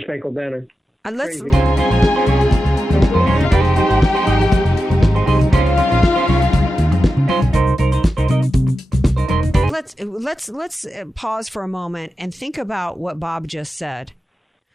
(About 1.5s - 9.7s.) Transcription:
Already playing: C4 D#4
1.50 C#2 C#3 G#3 C#4 F4 G#4 C5 G#5, kick, closed hi-hat, muted conga, low conga
1.66 closed hi-hat, muted conga
1.77 C#4 F4 C5, closed hi-hat, high conga
1.90 A#1 C#4 F4 C5, closed hi-hat
2.02 muted clean electric guitar stroke, kick, snare, muted conga
2.15 C#4 F4 C5, muted conga
2.26 C2 C#4 F4 C#5, closed hi-hat, high conga
2.40 muted clean electric guitar stroke, closed hi-hat
2.51 muted clean electric guitar stroke, kick, closed hi-hat, muted conga, high conga, low conga
2.65 C#2, muted clean electric guitar stroke, closed hi-hat, muted conga
2.77 closed hi-hat
2.89 D#2 G3 G4, muted clean electric guitar stroke, snare, closed hi-hat, high conga
3.02 G#3 G#4, muted clean electric guitar stroke, kick, snare
3.11 A#3 A#4 C5
3.15 F2 C4 C#4 F4 C5, muted conga
3.26 D#1 C#4 F4 C5 C#5, open hi-hat, high conga
3.35 D#4 D#5
3.40 E1 F4 F5, muted clean electric guitar stroke, closed hi-hat, low conga
3.51 F1 F3 G#3 D#4 G4 G#4 C5 G5, kick, closed hi-hat, muted conga, low conga
3.65 closed hi-hat, muted conga
3.76 D#4 G#4 C5, closed hi-hat, high conga
3.89 G#1 D#4 G#4 C5, closed hi-hat
4.01 muted clean electric guitar stroke, kick, snare, muted conga
4.15 D#4 G#4 C5, closed hi-hat
4.26 G#1 D#4 G#4 D#5, closed hi-hat, high conga
4.40 muted clean electric guitar stroke, closed hi-hat
4.50 muted clean electric guitar stroke, kick, closed hi-hat, muted conga, high conga, low conga
4.64 F1, muted clean electric guitar stroke, closed hi-hat, muted conga
4.77 closed hi-hat
4.90 F1, muted clean electric guitar stroke, closed hi-hat, high conga
5.02 G#1, muted clean electric guitar stroke, kick, snare
5.15 D#4 G#4 C5, closed hi-hat, muted conga
5.26 C2 D#4 G#4 C5, open hi-hat, high conga
5.41 muted clean electric guitar stroke, closed hi-hat, low conga
5.52 C#2 C#3 G#3 C#4 D#4 F4 C5 F5, kick, closed hi-hat, muted conga, low conga
5.66 closed hi-hat, muted conga
5.77 C#4 F4 C5, closed hi-hat, high conga
5.90 A#1 C#4 F4 C5, closed hi-hat
6.03 muted clean electric guitar stroke, kick, snare, muted conga
6.16 C#4 F4 C5, closed hi-hat, muted conga
6.28 C2 C#4 F4 C#5, open hi-hat, high conga
6.41 muted clean electric guitar stroke, closed hi-hat
6.53 C#2, muted clean electric guitar stroke, kick, closed hi-hat, muted conga, high conga, low conga
6.65 muted clean electric guitar stroke, muted conga
6.78 D#2, closed hi-hat
6.91 F2, muted clean electric guitar stroke, closed hi-hat, high conga
7.04 kick, snare, muted conga
7.16 C#3, muted clean electric guitar stroke, muted conga
7.28 C#4 F4 C5, open hi-hat, high conga
7.42 B1, muted clean electric guitar stroke, closed hi-hat, low conga
7.53 C2 D#4 A#4 C5, kick, closed hi-hat, muted conga, low conga, shaker
7.67 muted conga, shaker
7.78 C2 D#4 A#4 C5, closed hi-hat, high conga, shaker
7.92 D#4 A#4 C5, closed hi-hat, shaker
8.04 muted clean electric guitar stroke, kick, snare, shaker
8.17 C2 D#4 A#4 C5, muted conga, shaker
8.28 C3 D#4 A#4 D#5, closed hi-hat, high conga, shaker
8.42 muted clean electric guitar stroke, closed hi-hat, shaker
8.54 C3, muted clean electric guitar stroke, kick, closed hi-hat, muted conga, high conga, low conga, shaker
8.67 muted clean electric guitar stroke, muted conga, shaker
8.79 closed hi-hat
8.92 C2, muted clean electric guitar stroke, snare, closed hi-hat, high conga, shaker
9.04 C2, muted clean electric guitar stroke, kick, snare, shaker
9.16 D#4 A#4 C5, closed hi-hat, shaker
9.28 E1 D#4 A#4 C5, closed hi-hat, high conga
9.42 muted clean electric guitar stroke, closed hi-hat, low conga, shaker
9.54 F1 D#4 G#4 C5, kick, closed hi-hat, low conga, shaker

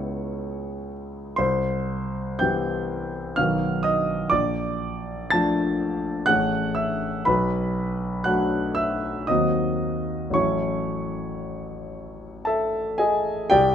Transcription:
Already playing: C#2 G#3 B3 C#4 E4 C#5 C#6
1.36 C2 C5 C6
2.39 E3 B3 E4 G4 G5 G6
3.36 B1 D#3 B3 F#4 A#4 F5 F6
3.83 D#5 D#6
4.30 A#1 D5 D6
5.30 F3 A3 D4 A5 A6
5.34 F4
6.26 A1 A3 C#4 G#4 F#5 F#6
6.75 E5 E6
7.25 B1 B4 B5
8.24 F#3 A3 D4 F#4 F#5 F#6
8.75 E5 E6
9.27 D#2 F#3 A#3 C4 F#4 D#5 D#6
10.30 A1 F#3 A3 C#4 C#6
10.35 E4 C#5
12.45 A4 E5 A5
12.98 G#4 D#5 G#5
13.50 C2 G4 D5 G5

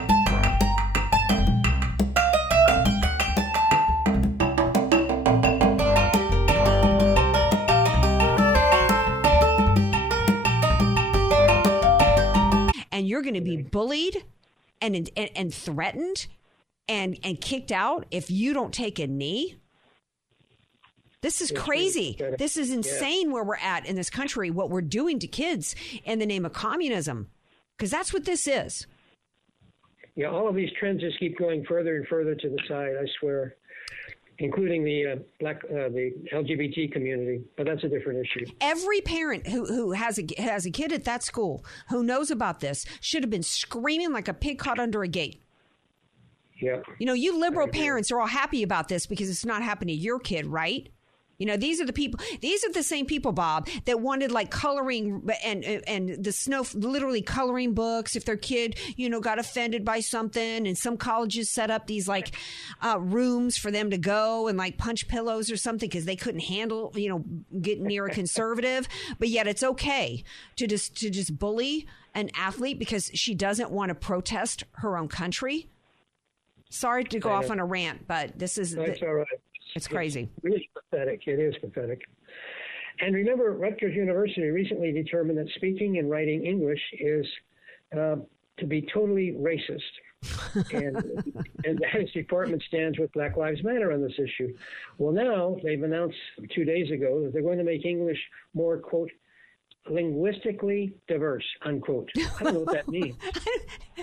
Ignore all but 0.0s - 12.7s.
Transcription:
0.09 G1 A5, high conga
0.26 G1 G5, high conga, high timbale
0.43 high conga, high timbale, claves
0.52 G1
0.61 A#5, high conga
0.78 high conga, high timbale
0.95 high conga, low conga, high timbale, claves
1.12 G1 A5, high conga
1.29 G5, high conga, high timbale, low timbale
1.38 F1
1.47 A#1, high conga
1.64 C2, high conga, high timbale, claves
1.82 high conga, high timbale
1.90 C2
2.00 high conga
2.16 F5, high conga, high timbale, claves
2.33 D#5, high conga
2.51 C2 E5, high conga, high timbale
2.68 F5, high conga, high timbale, low timbale, claves
2.76 A#1
2.84 A1 G5, high conga
3.01 D2 F#5, high conga, high timbale
3.20 G5, high conga, high timbale, claves
3.28 D2
3.37 A5, high conga
3.54 A5, high conga, high timbale
3.71 high conga, low conga, high timbale, claves
3.88 D2, high conga
4.06 high conga, high timbale, low timbale
4.14 C2
4.23 D2, high conga
4.40 C2, high conga, high timbale, claves
4.58 high conga, high timbale
4.66 C2
4.75 high conga, low timbale
4.92 high conga, high timbale, claves
5.09 high conga, low timbale
5.26 A#1, high conga, low timbale
5.43 A1, high conga, low timbale, claves
5.61 G1, high conga, low timbale
5.78 G1 D4
5.96 F4, high conga, low agogo, claves
6.04 D2
6.13 G4, high conga, low agogo
6.29 F1 A#4, high conga
6.48 D4, high conga, low conga, low agogo, claves
6.56 G1
6.66 G4 D5, high conga, low conga
6.83 high conga, low agogo
6.91 G1
7.00 G4, high conga
7.16 C2 C5, high conga, low agogo, claves
7.34 A#4 D5, high conga, low agogo
7.42 G2
7.51 D#5, high conga
7.68 A#1 G4 F5, high conga, low agogo, claves
7.86 D#4 D#5, high conga, low agogo
7.94 C2
8.03 G4, high conga
8.20 A#4, high conga, low agogo, claves
8.29 C2
8.37 A4 D5, high conga
8.55 D2 D4 C5, high conga
8.72 F#4, high conga, low agogo, claves
8.80 A1
8.89 A4, high conga, low agogo
9.07 C2, high conga
9.24 D4, high conga, low conga, low agogo, claves
9.32 D2
9.41 A4, high conga, low conga
9.58 high conga, low agogo
9.66 G2
9.76 G4, high conga
9.92 C2, high conga, low agogo, claves
10.11 A#4, high conga, low agogo
10.19 G2
10.28 high conga
10.44 A#1 G4, high conga, low agogo, claves
10.62 D#4, high conga, low agogo
10.70 C2
10.79 A#1 G4, high conga
10.96 A1, low agogo, claves
11.13 G1 G4, low conga
11.30 G1 D4, high conga
11.48 F4, high conga, low agogo, claves
11.56 D2
11.65 G4 D5, high conga, low agogo
11.82 F1 F5, high conga
11.99 D4, high conga, low conga, low agogo, claves
12.07 G1
12.17 G4 G5, high conga, low conga
12.34 A#5, high conga, low agogo
12.42 G1
12.52 G4 A5, high conga
12.68 C2, low agogo, claves

